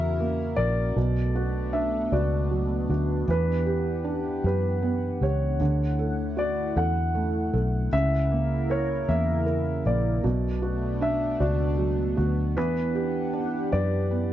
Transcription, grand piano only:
0.00 0.59 E5 medium
0.56 1.77 D5 medium
1.73 2.13 E5 medium
2.12 2.86 D5 medium
3.31 4.45 B4 medium
4.46 5.25 B4 medium
5.23 6.34 C#5 medium
6.38 6.78 D5 medium
6.77 7.89 F#5 medium
7.93 8.72 E5 medium
8.71 9.10 C#5 medium
9.09 9.82 E5 medium
9.87 11.06 D5 medium
11.02 11.42 E5 medium
11.40 12.14 D5 medium
12.57 13.71 B4 medium
13.72 14.33 B4 medium
13.72 14.33 D5 medium

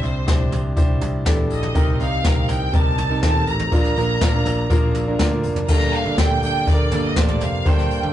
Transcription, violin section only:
0.04 0.53 C5 medium
1.51 1.97 D#5 medium
2.00 2.46 F5 medium
2.49 2.74 G5 medium
2.74 3.22 A5 medium
3.23 3.46 A5 loud
3.48 5.20 A#5 medium
5.70 5.92 A#5 medium
5.93 6.18 F5 medium
6.19 6.42 G5 loud
6.43 6.66 G5 medium
6.68 7.04 D5 medium
7.05 7.17 D#5 medium
7.17 7.41 D5 medium
7.42 7.66 F5 medium
7.66 8.12 G5 medium

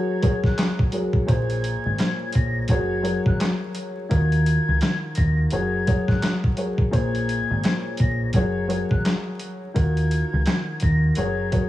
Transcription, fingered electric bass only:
1.29 1.75 A#1 loud
1.86 1.97 G#1 loud
2.36 2.64 A#1 loud
2.69 3.15 F#1 loud
3.26 3.38 G#1 medium
4.11 4.57 D#2 loud
4.68 4.79 C#2 medium
5.18 5.46 D#2 medium
5.53 5.98 F#1 loud
6.09 6.20 G#1 medium
6.94 7.39 A#1 loud
7.51 7.62 G#1 loud
8.00 8.28 A#1 loud
8.34 8.80 F#1 loud
8.91 9.02 G#1 medium
9.76 10.22 D#2 loud
10.33 10.44 C#2 medium
10.83 11.11 D#2 medium
11.18 11.63 F#1 loud

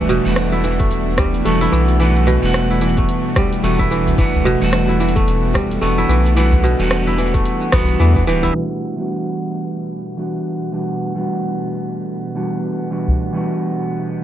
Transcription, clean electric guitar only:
0.00 0.21 E3 medium
0.00 0.21 G3 medium
0.00 0.22 B3 medium
0.00 0.22 D4 medium
0.00 0.22 F#4 medium
0.23 1.42 E3 medium
0.23 1.42 G3 medium
0.23 1.43 B3 medium
0.23 1.44 D4 medium
0.23 1.44 F#4 medium
1.45 1.97 E3 medium
1.45 1.97 G3 medium
1.45 1.98 B3 medium
1.45 1.98 D4 medium
1.45 1.98 F#4 medium
1.99 2.39 E3 medium
1.99 2.39 G3 medium
1.99 2.40 B3 medium
1.99 2.40 D4 medium
1.99 2.40 F#4 medium
2.41 3.60 E3 medium
2.41 3.61 G3 medium
2.41 3.61 B3 medium
2.41 3.62 D4 medium
2.41 3.62 F#4 loud
3.63 4.15 E3 medium
3.63 4.16 G3 medium
3.63 4.16 B3 medium
3.63 4.16 D4 medium
3.63 4.16 F#4 medium
4.18 4.58 E3 medium
4.18 4.58 G3 medium
4.18 4.58 B3 medium
4.18 4.58 D4 medium
4.18 4.59 F#4 medium
4.60 5.78 E3 medium
4.60 5.79 G3 medium
4.60 5.79 B3 medium
4.60 5.80 D4 medium
4.64 5.80 F#4 medium
5.81 6.34 E3 medium
5.81 6.34 G3 medium
5.81 6.34 B3 medium
5.81 6.34 D4 medium
5.81 6.35 F#4 medium
6.36 6.76 E3 medium
6.36 6.76 G3 medium
6.36 6.76 B3 medium
6.36 6.76 D4 medium
6.36 6.77 F#4 medium
6.78 7.70 E3 medium
6.78 7.70 G3 medium
6.78 7.71 B3 medium
6.78 7.71 D4 medium
6.78 7.72 F#4 loud
7.72 8.24 E3 medium
7.72 8.25 G3 medium
7.72 8.25 B3 medium
7.72 8.25 D4 medium
7.72 8.25 F#4 loud
8.27 8.52 E3 medium
8.27 8.52 G3 medium
8.27 8.52 B3 medium
8.27 8.52 D4 medium
8.27 8.53 G4 medium
8.54 8.94 E3 medium
8.54 8.94 G3 medium
8.54 8.94 B3 medium
8.54 8.95 D4 medium
8.54 8.95 F#4 medium
8.97 10.15 E3 medium
8.97 10.15 G3 medium
8.97 10.16 B3 medium
8.97 10.16 D4 medium
8.97 10.17 F#4 medium
10.17 10.70 E3 medium
10.17 10.70 G3 soft
10.17 10.70 B3 soft
10.17 10.70 D4 medium
10.17 10.71 F#4 medium
10.72 11.12 E3 medium
10.72 11.12 G3 medium
10.72 11.12 B3 medium
10.72 11.13 D4 medium
10.72 11.13 F#4 medium
11.14 12.33 E3 medium
11.14 12.33 G3 medium
11.14 12.34 B3 medium
11.14 12.34 D4 medium
11.14 12.35 F#4 medium
12.35 12.88 E3 medium
12.35 12.88 G3 medium
12.35 12.88 B3 medium
12.35 12.88 D4 medium
12.35 12.89 F#4 medium
12.90 13.30 E3 medium
12.90 13.31 G3 medium
12.90 13.31 B3 medium
12.90 13.31 D4 medium
12.90 13.31 F#4 medium
13.32 14.23 E3 medium
13.32 14.23 G3 medium
13.32 14.23 B3 medium
13.32 14.23 D4 medium
13.32 14.23 F#4 medium

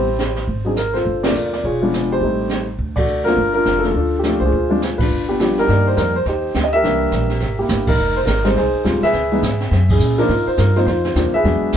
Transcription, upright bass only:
0.00 0.44 A1 medium
0.48 1.02 G#1 medium
1.05 1.32 G1 medium
1.34 1.61 D#2 medium
1.64 2.18 E1 medium
2.21 2.76 A1 medium
2.79 3.34 D2 medium
3.37 3.63 G1 medium
3.65 3.92 F1 medium
3.95 4.38 D2 medium
4.40 4.51 C2 medium
4.52 5.07 D2 medium
5.10 5.65 G1 medium
5.68 5.96 G2 medium
5.97 6.25 F2 medium
6.26 6.54 D#2 medium
6.55 6.83 D2 medium
6.83 7.11 C2 medium
7.12 7.40 A#1 medium
7.41 7.69 G#1 medium
7.69 7.97 G1 medium
7.98 8.26 F1 medium
8.27 8.55 G#1 medium
8.56 8.72 C2 medium
8.74 muted upright bass stroke soft
8.85 9.01 D#2 medium
9.02 muted upright bass stroke soft
9.13 9.41 C#2 medium
9.42 9.70 G#2 medium
9.71 9.99 F#2 medium
10.00 10.28 A#2 medium
10.29 10.45 G#2 medium
10.47 muted upright bass stroke soft
10.58 10.86 G2 medium
10.87 11.14 F2 medium
11.15 11.32 D#2 medium
11.34 muted upright bass stroke soft
11.44 11.61 E2 medium
11.62 muted upright bass stroke soft
11.73 11.77 D2 medium

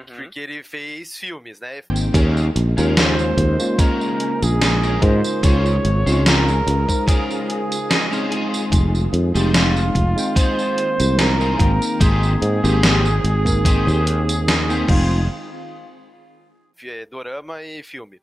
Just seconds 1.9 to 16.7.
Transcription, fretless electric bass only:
1.90 2.09 G#1 medium
2.14 2.49 D#2 loud
2.56 2.74 A#1 medium
2.78 3.32 D#2 loud
3.37 3.56 D#2 medium
4.42 4.97 A#1 medium
5.02 5.20 G#2 medium
5.43 5.77 C#2 loud
5.85 6.03 G#1 medium
6.07 6.61 C#2 loud
6.67 6.85 C#2 medium
8.72 9.06 F1 loud
9.13 9.31 F2 medium
9.35 9.90 F1 loud
9.95 10.13 F1 medium
11.00 11.54 C2 medium
11.59 11.78 G#1 medium
12.01 12.35 G#1 loud
12.42 12.60 G#2 medium
12.64 13.19 G#1 medium
13.24 13.89 G#1 medium
13.87 14.83 D#2 loud
14.89 15.27 F1 loud

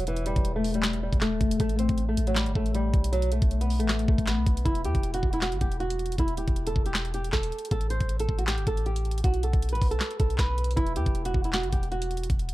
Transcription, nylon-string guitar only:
0.08 0.25 E3 medium
0.26 0.54 G3 medium
0.56 0.73 A3 medium
0.75 1.01 G3 medium
1.03 1.20 G3 medium
1.21 1.57 A3 medium
1.60 1.77 A3 loud
1.79 2.06 C4 medium
2.09 2.26 A3 medium
2.27 2.35 F#3 medium
2.37 2.54 G3 medium
2.56 2.73 A3 medium
2.75 3.11 G3 medium
3.12 3.30 F#3 loud
3.32 3.59 A3 medium
3.61 3.78 B3 medium
3.79 4.06 A3 medium
4.09 4.26 A3 medium
4.28 4.64 B3 medium
4.65 4.82 E4 medium
4.85 5.12 G4 medium
5.14 5.31 F#4 medium
5.33 5.41 E4 medium
5.43 5.59 F#4 medium
5.61 5.78 G4 medium
5.80 6.16 F#4 medium
6.19 6.36 E4 medium
6.38 6.65 G4 medium
6.67 6.84 A4 medium
6.86 7.12 G4 medium
7.14 7.31 G4 medium
7.33 7.69 A4 medium
7.72 7.89 A4 loud
7.90 8.18 C5 medium
8.20 8.37 A4 medium
8.38 8.47 F#4 medium
8.48 8.65 G4 medium
8.67 8.84 A4 medium
8.86 9.22 G4 medium
9.24 9.41 F#4 medium
9.44 9.71 A4 medium
9.72 9.90 B4 medium
9.91 10.18 A4 medium
10.20 10.37 A4 medium
10.39 10.75 B4 medium
10.76 10.94 E4 medium
10.96 11.24 G4 medium
11.26 11.43 F#4 medium
11.45 11.53 E4 medium
11.54 11.71 F#4 medium
11.72 11.90 G4 medium
11.92 12.28 F#4 medium

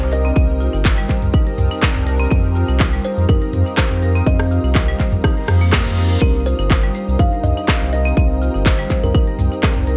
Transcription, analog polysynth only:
0.00 0.34 D4 medium
0.00 0.34 D#4 medium
0.00 0.34 G4 medium
0.00 0.34 A#4 loud
0.36 1.80 C4 medium
0.36 1.80 D#4 medium
0.36 1.80 G4 medium
0.36 1.80 A#4 medium
1.83 2.29 D4 medium
1.83 2.29 D#4 medium
1.83 2.29 G4 medium
1.83 2.29 A#4 loud
2.32 3.75 D#4 medium
2.32 3.75 G4 medium
2.32 3.75 A#4 medium
3.78 4.24 C4 medium
3.78 4.24 D#4 medium
3.78 4.24 G4 medium
3.78 4.24 A#4 loud
4.27 5.70 C4 medium
4.27 5.70 D#4 medium
4.27 5.70 G4 medium
4.27 5.70 A#4 medium
5.73 5.83 C4 medium
5.73 5.83 D#4 medium
5.73 5.83 G4 medium
5.73 5.83 A#4 medium
5.86 6.19 C4 medium
5.86 6.19 D#4 medium
5.86 6.19 G4 medium
5.86 6.19 A#4 medium
6.22 7.65 D4 medium
6.22 7.65 D#4 medium
6.22 7.65 G4 medium
7.68 8.14 D4 medium
7.68 8.14 D#4 medium
7.68 8.14 A#4 loud
8.17 9.61 C4 medium
8.17 9.61 D#4 medium
8.17 9.61 A#4 medium
9.63 9.96 D4 medium
9.63 9.96 D#4 medium
9.63 9.96 A#4 loud

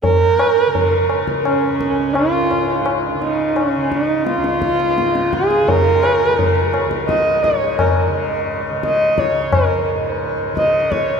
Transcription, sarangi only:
0.04 1.06 A#4 loud
1.45 2.16 C#4 medium
2.14 2.86 F4 medium
3.22 3.58 D#4 medium
3.56 3.93 C#4 medium
3.92 4.26 D#4 medium
4.27 5.35 F4 medium
5.33 5.69 G#4 medium
5.68 6.05 A#4 medium
6.05 6.37 B4 medium
6.37 6.73 A#4 medium
7.08 7.45 D#5 medium
7.44 7.78 C#5 medium
7.79 8.11 A#4 medium
8.85 9.20 D#5 medium
9.19 9.53 C#5 medium
9.53 9.85 A#4 medium
10.57 10.93 D#5 medium
10.91 11.20 C#5 medium

